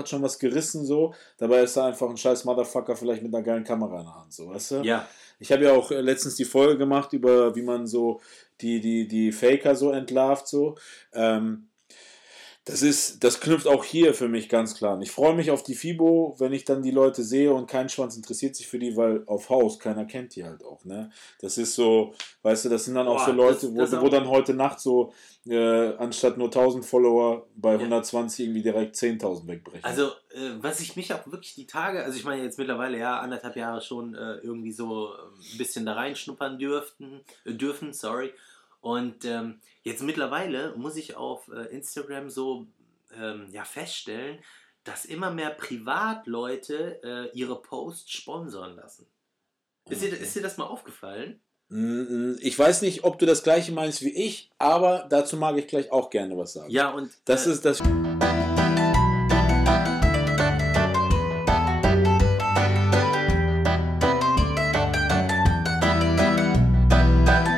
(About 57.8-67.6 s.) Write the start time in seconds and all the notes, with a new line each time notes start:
57.84 E2
58.21 E3 G3 B3 E4
58.40 B3 E4
58.56 E3 G3 B3 E4 G5
58.77 A5
58.93 B1 B2 B5
59.29 E3 G3 B3 E4 A5
59.49 B3 E4 F#5
59.66 E3 G3 B3 E4 G5
59.85 B3 E4 F#5
60.02 D2 D3 E5
60.14 D5
60.27 E5
60.38 G2 A3 D4 F#5
60.59 E5
60.74 F#2 A3 D4 D5
60.94 C5
61.10 E2 B4
61.47 E2 G3 B3 E4 A4
61.67 F#4
61.83 F#2 G3 B3 E4 G4
62.05 A4
62.19 G2 B4
62.40 A4
62.55 D3 G3 B3 D4 F#4 G4
62.76 A4
62.92 D3 G3 B3 D4 G4 B4
63.13 G4
63.28 E2
63.65 B2 G3 B3 E4
64.01 C3 G3 B3 E4 B4
64.21 C5
64.37 D2 D3 D5
64.57 E5
64.73 G2 A3 D4 F#5
64.94 G5
65.09 F#2 A3 D4 F#5
65.29 A5
65.45 E2 G5
65.66 F#5
65.81 E3 G3 B3 E4 E5
66.01 D5
66.17 E3 G3 B3 E4 E5
66.38 F#5
66.55 B1 B2
66.90 E3 G3 B3 E4 B4 G5
67.26 E3 G3 B3 E4 B4 G5
67.46 B3 E4 A5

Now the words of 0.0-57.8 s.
hat schon was gerissen, so. Dabei ist er einfach ein scheiß Motherfucker, vielleicht mit einer geilen Kamera in der Hand, so, weißt du? Ja, Ich habe ja auch äh, letztens die Folge gemacht über, wie man so die, die, die Faker so entlarvt, so. Ähm, Das ist, das knüpft auch hier für mich ganz klar. an. Ich freue mich auf die FIBO, wenn ich dann die Leute sehe und kein Schwanz interessiert sich für die, weil auf Haus keiner kennt die halt auch, ne? Das ist so, weißt du, das sind dann auch Boah, so Leute, das- wo, das wo auch- dann heute Nacht so äh, anstatt nur 1000 Follower bei 120 irgendwie direkt 10.000 wegbrechen. Also, äh, was ich mich auch wirklich die Tage, also ich meine jetzt mittlerweile ja anderthalb Jahre schon äh, irgendwie so äh, ein bisschen da reinschnuppern dürften, äh, dürfen, sorry. Und ähm, jetzt mittlerweile muss ich auf äh, Instagram so ähm, ja, feststellen, dass immer mehr Privatleute äh, ihre Posts sponsern lassen. Ist, dir, ist dir das mal aufgefallen? Mm, Ich weiß nicht, ob du das gleiche meinst wie ich, aber dazu mag ich gleich auch gerne was sagen. Ja, und Das, äh, ist, das